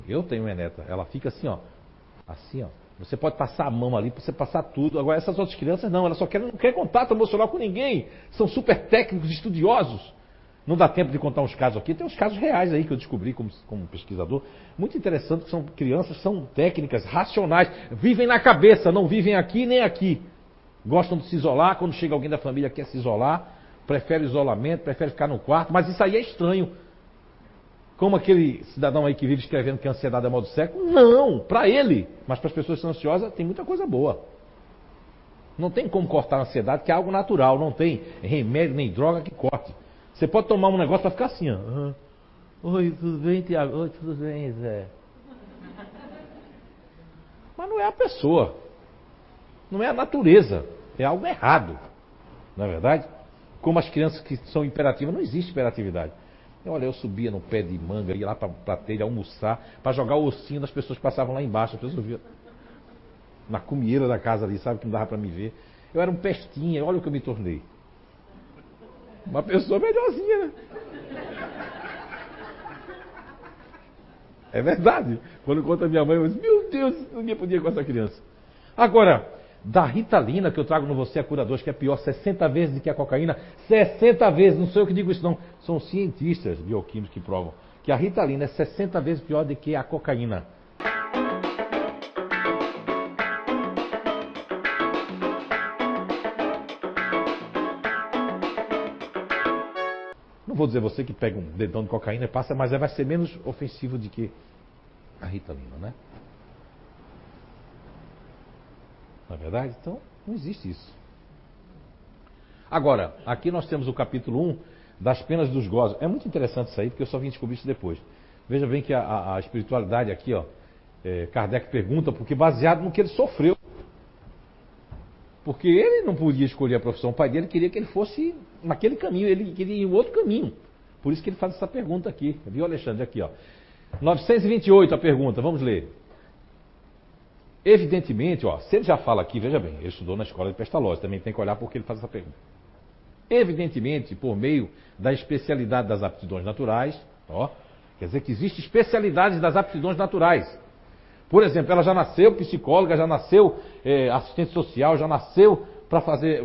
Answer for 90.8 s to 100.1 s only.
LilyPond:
<<
  \new Staff \with { instrumentName = "Horn section" } { \time 4/4 \key fis \dorian \tempo 4 = 103 r1 | r1 | r1 | r2 r8 <fis' a' cis''>16 r8 <fis' a' cis''>8. | }
  \new Staff \with { instrumentName = "Hollow-body jazz guitar" } { \time 4/4 \key fis \dorian r8 <cis' e' a' cis''>16 r8. <cis' e' a' dis''>16 r4 <cis' e' a' cis''>16 r8 <cis' e' a' cis''>16 r16 | r8 <cis' e' a' cis''>16 r8. <cis' e' a' dis''>16 r4 <cis' e' a' cis''>16 r8 <cis' e' a' cis''>16 r16 | r8 <cis' e' a' cis''>16 r8. <cis' e' a' dis''>16 r4 <cis' e' a' cis''>16 r8 <cis' e' a' cis''>16 r16 | r8 <cis' e' a' cis''>16 r8. <cis' e' a' dis''>16 r4 <cis' e' a' cis''>16 r4 | }
  \new Staff \with { instrumentName = "Clav" } { \time 4/4 \key fis \dorian <a cis' e' gis'>4 r4. <a cis' e' a'>8 r4 | <a cis' e' gis'>4 r4. <a cis' e' gis'>8 r4 | <a cis' e' gis'>4 r4. <a cis' e' gis'>8 r4 | <a cis' e' gis'>4 r4. <a cis' e' gis'>8 r4 | }
  \new Staff \with { instrumentName = "Clean electric guitar" } { \time 4/4 \key fis \dorian a16 r16 b16 r8 a16 a16 r8 fis16 r16 e16 r8 fis16 r16 | a16 r16 b16 r8 a16 a16 r8 fis16 r16 e16 r8 fis16 r16 | a16 r16 b16 r8 a16 a16 r8 fis16 r16 e16 r8 fis16 r16 | a16 r16 b16 r8 a16 a16 r8 fis16 r16 e16 r4 | }
  \new Staff \with { instrumentName = "Fingered electric bass" } { \clef bass \time 4/4 \key fis \dorian fis,,16 r8 fis,16 r8 cis,8 r8 b,,8 r16 a,,16 r16 eis,,16 | fis,,16 r8 fis,16 r8 cis,8 r8. e,16 r16 fis,16 r16 eis,,16 | fis,,16 r8 fis,16 r8 cis,8 r8 b,,8 r16 a,,16 r16 eis,,16 | fis,,16 r8 fis,16 r8 cis,8 r8. e,16 r4 | }
  \new DrumStaff \with { instrumentName = "Drums" } \drummode { \time 4/4 <hh bd>8 hh16 bd16 <hh sn>8 <hh sn>16 bd16 hh8 <hh bd sn>8 <hh sn>8 <hh bd sn>8 | <hh bd>8 hh16 bd16 <hh sn>8 <hh sn>16 bd16 <hh bd>8 <hh sn>16 bd16 <hh sn>16 <bd sn>16 <hh sn>16 sn16 | <hh bd>8 hh16 bd16 <hh sn>8 <hh sn>16 bd16 hh8 <hh bd sn>8 <hh sn>8 <hh bd sn>8 | <hh bd>8 hh16 bd16 <hh sn>8 <hh sn>16 bd16 <hh bd>8 <hh sn>16 bd16 r4 | }
>>